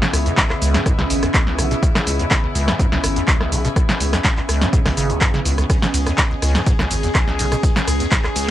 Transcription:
Already playing: string section C#3 B3 E4, ambient pad C#4 G#4 D#5
0.02 acid bass C#3, snare, shaker
0.13 acid bass C#2, sub bass C#2, cross-stick, open hi-hat, shaker
0.26 acid bass E2, closed hi-hat, shaker
0.37 acid bass C#2, kick, snare, clap, closed hi-hat, shaker
0.50 acid bass C#2, cross-stick, clap
0.62 acid bass C#2, sub bass C#2, open hi-hat, shaker
0.74 acid bass G#2, snare, closed hi-hat, shaker
0.86 sub bass C#2, acid bass G#2, kick, cross-stick, closed hi-hat, shaker
0.98 sub bass C#2, acid bass C#3, snare
1.10 sub bass G#1, acid bass C#2, open hi-hat, shaker
1.23 acid bass E2, cross-stick, closed hi-hat, shaker
1.34 acid bass C#2, kick, clap, closed hi-hat, shaker
1.47 acid bass C#2, snare
1.58 sub bass B1, acid bass E3, cross-stick, open hi-hat, shaker
1.71 acid bass B2, closed hi-hat, shaker
1.83 acid bass C#2, kick, closed hi-hat, shaker
1.95 acid bass C#3, cross-stick, snare, shaker
2.07 acid bass C#2, sub bass C#2, open hi-hat, shaker
2.19 acid bass E2, closed hi-hat, shaker
2.31 acid bass C#2, kick, cross-stick, snare, clap, closed hi-hat, shaker
2.44 acid bass C#2
2.55 sub bass C#2, acid bass C#2, open hi-hat, shaker
2.68 acid bass G#2, cross-stick, snare, closed hi-hat, shaker
2.79 sub bass C#2, acid bass G#2, kick, closed hi-hat, shaker
2.92 sub bass C#2, acid bass C#3, snare
3.04 sub bass G#1, acid bass C#2, cross-stick, open hi-hat, shaker
3.16 acid bass E2, closed hi-hat, shaker
3.28 acid bass C#2, kick, clap, closed hi-hat, shaker
3.41 acid bass C#2, cross-stick, snare
3.52 sub bass B1, acid bass E3, open hi-hat, shaker
3.65 acid bass B2, closed hi-hat, shaker
3.76 acid bass C#2, kick, cross-stick, closed hi-hat, shaker
3.89 acid bass C#3, snare, shaker
4.00 sub bass C#2, acid bass C#2, open hi-hat, shaker
4.13 acid bass E2, cross-stick, snare, closed hi-hat, shaker
4.24 acid bass C#2, kick, snare, clap, closed hi-hat, shaker
4.37 acid bass C#2, clap
4.49 acid bass C#2, sub bass C#2, cross-stick, open hi-hat, shaker
4.61 acid bass G#2, snare, closed hi-hat, shaker
4.73 sub bass C#2, acid bass G#2, kick, closed hi-hat, shaker
4.86 sub bass C#2, acid bass C#3, cross-stick, snare, open hi-hat
4.97 sub bass G#1, acid bass C#3, open hi-hat, shaker
5.10 acid bass C#2, closed hi-hat, shaker
5.21 acid bass G#2, kick, cross-stick, clap, closed hi-hat, shaker
5.34 acid bass C#3, snare
5.45 acid bass C#2, sub bass C#2, open hi-hat, shaker
5.58 acid bass C#2, cross-stick, closed hi-hat, shaker
5.70 acid bass C#2, string section G#4, kick, cross-stick, closed hi-hat, ride, shaker
5.82 acid bass C#3, snare, shaker
5.94 acid bass C#2, sub bass C#2, open hi-hat, ride, shaker
6.07 acid bass E2, cross-stick, closed hi-hat, shaker
6.18 acid bass C#2, kick, snare, clap, closed hi-hat, ride, shaker
6.31 acid bass C#2
6.42 sub bass C#2, acid bass C#2, cross-stick, open hi-hat, ride, shaker
6.55 acid bass G#2, snare, closed hi-hat, shaker
6.66 sub bass C#2, acid bass G#2, kick, closed hi-hat, ride, shaker
6.79 sub bass C#2, acid bass C#3, cross-stick, snare
6.91 sub bass G#1, acid bass C#2, open hi-hat, ride, shaker
7.03 acid bass E2, closed hi-hat, shaker
7.15 acid bass C#2, kick, cross-stick, clap, closed hi-hat, ride, shaker
7.28 acid bass C#2, snare
7.39 sub bass B1, acid bass E3, open hi-hat, ride, shaker
7.52 acid bass B2, cross-stick, closed hi-hat, shaker
7.63 acid bass C#2, kick, closed hi-hat, ride, shaker
7.76 acid bass C#3, snare, shaker
7.88 acid bass C#2, sub bass C#2, cross-stick, open hi-hat, ride, shaker
8.00 acid bass E2, closed hi-hat, shaker
8.12 acid bass C#2, kick, snare, clap, closed hi-hat, ride, shaker
8.24 acid bass C#2, cross-stick, clap
8.36 acid bass C#2, sub bass C#2, open hi-hat, ride, shaker

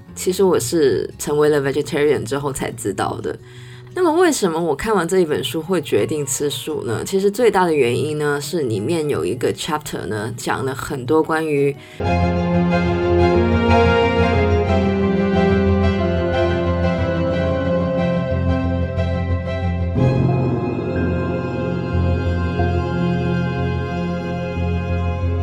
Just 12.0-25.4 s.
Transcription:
Already playing: french horn section G#3 C5, ambient pad F4 G#4 C5, grand piano E5 G5
12.03 analog synth bass F2, double bass section F2, cello section F3, viola section F4, violin section C5 F5 G#5
12.19 double bass section F2, violin section C5 F5 G#5
12.36 double bass section F2, analog synth bass F3, violin section C5 F5
12.53 double bass section F2, violin section C5 F5 G#5
12.69 double bass section F2, analog synth bass F3, violin section C5 F5 G#5
12.85 double bass section F2, violin section C5 F5 G#5
13.01 analog synth bass F2, double bass section F2, violin section C5 F5
13.18 double bass section F2, violin section C5 F5 G#5
13.35 analog synth bass F2, cello section A#3, viola section A#4
13.51 double bass section F2, violin section C5 F5
13.67 analog synth bass F2, double bass section F2, violin section C5 F5 G#5
13.83 double bass section F2, violin section C5 F5 G#5
14.00 analog synth bass F2, double bass section F2, violin section C5 F5
14.16 double bass section F2, violin section G#5
14.20 violin section C5 F5
14.33 analog synth bass F2, double bass section F2, cello section G#3, viola section G#4, violin section C5 F5 G#5
14.50 double bass section F2, violin section C5 F5
14.65 double bass section F2, analog synth bass F2, french horn section G3 C5, cello section G3, viola section G4, ambient pad G4 C5 E5, violin section C5 E5 G5 C6 F#6
14.81 double bass section F2, violin section C5 E5 G5
14.98 double bass section F2, analog synth bass F3, violin section E5
15.02 violin section C5
15.15 double bass section F2, violin section C5 E5 G5
15.32 double bass section F2, analog synth bass F3, violin section C5 E5 G5
15.49 double bass section F2, violin section C5 E5 G5
15.66 analog synth bass F2, double bass section F2, violin section C5 E5
15.82 double bass section F2, violin section C5 E5 G5
15.98 analog synth bass F2, cello section F3, viola section F4, grand piano E5
16.15 double bass section F2, violin section C5 E5
16.32 analog synth bass F2, double bass section F2, violin section C5 E5 G5
16.49 double bass section F2, violin section C5 E5 G5
16.64 analog synth bass F2, double bass section F2, violin section C5 E5
16.82 double bass section F2, violin section C5 E5 G5
16.98 analog synth bass F2, double bass section F2, cello section E3, viola section E4, violin section C5 E5 G5
17.15 double bass section F2, violin section C5 E5
17.30 analog synth bass F2, double bass section F2, cello section C#3, viola section C#4, violin section C5 E5 G5
17.47 double bass section F2, violin section C5 E5 G5
17.64 double bass section F2, analog synth bass F3, violin section C5 E5
17.80 double bass section F2, violin section C5 E5 G5
17.86 violin section G6
17.97 double bass section F2, cello section C3, analog synth bass F3, viola section C4, violin section C5 E5 G5
18.13 double bass section F2, violin section C5 E5 G5
18.30 double bass section F2, analog synth bass F2, violin section C5 E5
18.47 double bass section F2, violin section C5 E5 G5
18.63 analog synth bass F2, grand piano C5
18.80 double bass section F2, violin section C5 E5
18.96 analog synth bass F2, double bass section F2, violin section C5 E5 G5
19.13 double bass section F2, violin section C5 E5 G5
19.29 analog synth bass F2, double bass section F2, violin section C5 E5
19.45 double bass section F2, violin section C5 E5 G5
19.62 analog synth bass F2, double bass section F2, violin section C5 E5 G5
19.79 double bass section F2, violin section C5 E5
19.93 double bass section F1, cello section F2, timpani F2, analog synth bass F2, viola section G#4, ambient pad G#4 C5 F5, violin section C5 G#5 C6, tam-tam
20.28 analog synth bass F3, grand piano F5
20.61 analog synth bass F3, violin section F6
20.94 analog synth bass F2, grand piano G#4 G6
21.26 analog synth bass F3, violin section G6
21.60 analog synth bass F3
21.93 analog synth bass F2
22.26 analog synth bass F2
22.58 analog synth bass F2, grand piano F4 F5
22.92 analog synth bass F3
23.25 analog synth bass F3
23.58 analog synth bass F2
23.91 analog synth bass F3
24.24 analog synth bass F3
24.56 analog synth bass F2
24.89 analog synth bass F2
25.22 double bass section F1, analog synth bass F2, cello section F2, viola section G#4, violin section C#5 G#5

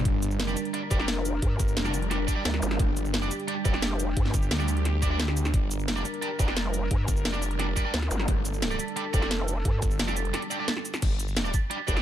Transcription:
Already playing: analog synth pad G3 D4
0.05 detuned saw bass G1, analog synth pad A#4, kick, closed hi-hat
0.23 closed hi-hat, cabasa
0.31 cabasa
0.40 snare, closed hi-hat
0.48 distorted electric guitar D4 G4 D5, cabasa
0.57 closed hi-hat, cabasa
0.65 closed hi-hat
0.74 distorted electric guitar D4 G4 D5, closed hi-hat
0.91 wobble bass F1, distorted electric guitar D4 G4 D5, kick, closed hi-hat, cabasa
0.99 distorted electric guitar D4 G4 D5, snare
1.08 snare, closed hi-hat
1.25 closed hi-hat, cabasa
1.42 wobble bass G2, kick, closed hi-hat
1.59 detuned saw bass G1, kick, closed hi-hat, cabasa
1.68 cabasa
1.77 detuned saw bass F1, snare, closed hi-hat
1.85 distorted electric guitar D4 G4 D5, snare, cabasa
1.94 closed hi-hat, cabasa
2.02 closed hi-hat
2.11 distorted electric guitar D4 G4 D5, snare, closed hi-hat
2.28 distorted electric guitar D4 G4 D5, kick, closed hi-hat, cabasa
2.36 distorted electric guitar D4 G4 D5
2.45 wobble bass D2, snare, closed hi-hat
2.54 snare
2.62 wobble bass G1, closed hi-hat, zap, cabasa
2.71 snare
2.79 detuned saw bass G1, analog synth pad G4, kick, closed hi-hat
2.97 closed hi-hat, cabasa
3.05 cabasa
3.14 snare, closed hi-hat
3.22 distorted electric guitar D4 G4 D5, cabasa
3.31 closed hi-hat, cabasa
3.40 closed hi-hat
3.48 distorted electric guitar D4 G4 D5, closed hi-hat
3.65 wobble bass F1, distorted electric guitar D4 G4 D5, kick, closed hi-hat, cabasa
3.74 distorted electric guitar D4 G4 D5, snare
3.82 snare, closed hi-hat
4.00 closed hi-hat, cabasa
4.17 wobble bass G2, kick, closed hi-hat
4.25 snare
4.34 detuned saw bass G1, kick, closed hi-hat, cabasa
4.42 cabasa
4.51 detuned saw bass D2, snare, closed hi-hat
4.59 distorted electric guitar D4 G4 D5, snare, cabasa
4.68 closed hi-hat, cabasa
4.77 closed hi-hat
4.85 snare, closed hi-hat
5.02 distorted electric guitar D4 G4 D5, kick, closed hi-hat, cabasa
5.11 distorted electric guitar D4 G4 D5
5.20 snare, closed hi-hat
5.28 snare
5.37 closed hi-hat, cabasa
5.45 snare, cabasa
5.54 detuned saw bass G1, analog synth pad A#4, kick, closed hi-hat
5.71 closed hi-hat, cabasa
5.79 cabasa
5.88 snare, closed hi-hat
5.96 distorted electric guitar D4 G4 D5, cabasa
6.05 closed hi-hat, cabasa
6.14 closed hi-hat
6.22 distorted electric guitar D4 G4 D5, closed hi-hat
6.39 wobble bass F1, distorted electric guitar D4 G4 D5, kick, closed hi-hat, cabasa
6.48 distorted electric guitar D4 G4 D5, snare
6.57 snare, closed hi-hat
6.74 closed hi-hat, cabasa
6.91 wobble bass G2, kick, closed hi-hat
7.08 detuned saw bass G1, kick, closed hi-hat, cabasa
7.17 cabasa
7.25 detuned saw bass F1, snare, closed hi-hat
7.34 distorted electric guitar D4 G4 D5, snare, cabasa
7.42 closed hi-hat, cabasa
7.51 closed hi-hat
7.59 distorted electric guitar D4 G4 D5, snare, closed hi-hat
7.76 distorted electric guitar D4 G4 D5, kick, closed hi-hat, cabasa
7.85 distorted electric guitar D4 G4 D5
7.94 wobble bass D2, snare, closed hi-hat
8.02 snare
8.11 wobble bass G1, closed hi-hat, zap, cabasa
8.19 snare
8.28 detuned saw bass G1, analog synth pad A4, kick, closed hi-hat
8.45 closed hi-hat, cabasa
8.54 cabasa
8.62 snare, closed hi-hat
8.71 distorted electric guitar D4 G4 D5, cabasa
8.79 closed hi-hat, cabasa
8.88 closed hi-hat
8.96 distorted electric guitar D4 G4 D5, closed hi-hat
9.14 wobble bass F1, distorted electric guitar D4 G4 D5, kick, closed hi-hat, cabasa
9.22 distorted electric guitar D4 G4 D5, snare
9.31 snare, closed hi-hat
9.48 closed hi-hat, cabasa
9.65 wobble bass G2, kick, closed hi-hat
9.82 detuned saw bass G1, kick, closed hi-hat, cabasa
9.91 cabasa
9.99 detuned saw bass F1, snare, closed hi-hat
10.08 distorted electric guitar D4 G4 D5, snare, cabasa
10.17 closed hi-hat, cabasa
10.25 closed hi-hat
10.34 distorted electric guitar D4 G4 D5, snare, closed hi-hat
10.42 closed hi-hat
10.51 distorted electric guitar D4 G4 D5, closed hi-hat, cabasa
10.59 distorted electric guitar D4 G4 D5
10.68 snare, closed hi-hat
10.77 snare
10.85 closed hi-hat, cabasa
10.94 snare, cabasa
11.02 detuned saw bass G1, kick, closed hi-hat, crash
11.19 closed hi-hat, cabasa
11.28 cabasa
11.37 snare, closed hi-hat
11.45 distorted electric guitar D4 G4 D5, cabasa
11.54 kick, closed hi-hat, cabasa
11.71 distorted electric guitar D4 G4 D5, closed hi-hat
11.88 wobble bass F1, distorted electric guitar D4 G4 D5, kick, closed hi-hat, cabasa
11.96 distorted electric guitar D4 G4 D5, snare

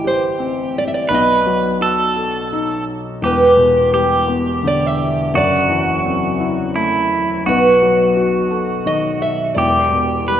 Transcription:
Already playing: felt piano A1 A2 E3 E4, pedal steel guitar G4
0.04 felt piano G4, nylon-string guitar C5
0.39 felt piano C4
0.78 nylon-string guitar D5
0.88 nylon-string guitar E5
0.94 nylon-string guitar D5
1.09 felt piano B1 B2, pedal steel guitar B4
1.14 nylon-string guitar D#5
1.46 felt piano F#3
1.81 felt piano F#4, pedal steel guitar A4
2.16 felt piano A4
2.52 felt piano D#4
3.22 felt piano E1 E2, pedal steel guitar G4, nylon-string guitar B4
3.57 felt piano B2
3.92 felt piano G3, pedal steel guitar G4
4.28 felt piano B3
4.63 felt piano D3
4.67 nylon-string guitar D5
4.86 nylon-string guitar E5
5.34 felt piano F#1 F#2, pedal steel guitar F#4, nylon-string guitar D5
5.69 felt piano E3
6.05 felt piano C4
6.40 felt piano E4
6.74 felt piano A3, pedal steel guitar E4
7.46 felt piano B1 B2, pedal steel guitar F#4, nylon-string guitar B4
7.82 felt piano F#3
8.17 felt piano F#4
8.51 felt piano A4
8.86 felt piano D#3, nylon-string guitar D#5
9.22 nylon-string guitar E5
9.54 felt piano E1 E2, pedal steel guitar G4, nylon-string guitar D5
9.92 felt piano B2
10.27 felt piano G3, pedal steel guitar B4

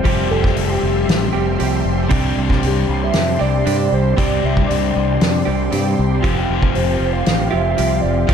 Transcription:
Already playing: analog synth pad G4 C6
0.03 fingered electric bass F1, clean electric guitar F3 G3 C4 G4, analog synth pad E5, kick, open hi-hat
0.08 soft synth lead C5
0.31 fingered electric bass F1, soft synth lead A4
0.44 kick, snare
0.55 fingered electric bass F1, soft synth lead G4, open hi-hat
0.83 fingered electric bass F1
1.08 fingered electric bass A1, snare, open hi-hat
1.33 fingered electric bass F1, clean electric guitar F3 G3 C4 G4
1.58 fingered electric bass C2, clean electric guitar F3 G3 C4 G4, open hi-hat
1.85 fingered electric bass F1
2.09 fingered electric bass C2, clean electric guitar C3 G3 C4 D4 G4, kick, open hi-hat
2.13 analog synth pad D5
2.37 fingered electric bass C2
2.50 kick, snare
2.63 fingered electric bass C2, soft synth lead G4, open hi-hat
2.89 fingered electric bass C2
3.03 soft synth lead E5
3.13 fingered electric bass F2, snare, open hi-hat
3.39 fingered electric bass C2, clean electric guitar C3 G3 C4 D4 G4, soft synth lead D5
3.64 fingered electric bass G2, clean electric guitar C3 G3 C4 D4 G4, open hi-hat
3.92 fingered electric bass C2, soft synth lead C5
4.16 fingered electric bass C2, clean electric guitar C3 G3 C4 D4 G4, soft synth lead D5, kick, open hi-hat
4.44 fingered electric bass C2, soft synth lead E5
4.57 kick
4.68 fingered electric bass C2, soft synth lead D5, open hi-hat
4.96 fingered electric bass C2
5.21 fingered electric bass F2, snare, open hi-hat
5.45 fingered electric bass C2, clean electric guitar C3 G3 C4 D4 G4
5.70 fingered electric bass G2, clean electric guitar C3 G3 C4 D4 G4, open hi-hat
5.99 fingered electric bass C2
6.21 fingered electric bass F1, clean electric guitar F3 C4 F4 G4, analog synth pad F4, kick, open hi-hat
6.50 fingered electric bass F1
6.62 kick
6.74 fingered electric bass F1, soft synth lead C5, open hi-hat
7.00 fingered electric bass F1
7.13 soft synth lead F5
7.26 fingered electric bass A1, snare, open hi-hat
7.49 clean electric guitar C4 F4 G4, soft synth lead E5
7.53 fingered electric bass F1, clean electric guitar F3
7.77 fingered electric bass C2, clean electric guitar F3 C4 F4 G4, open hi-hat
8.01 fingered electric bass F1, soft synth lead D5
8.28 fingered electric bass F1, clean electric guitar F3 C4 F4 G4, kick, open hi-hat

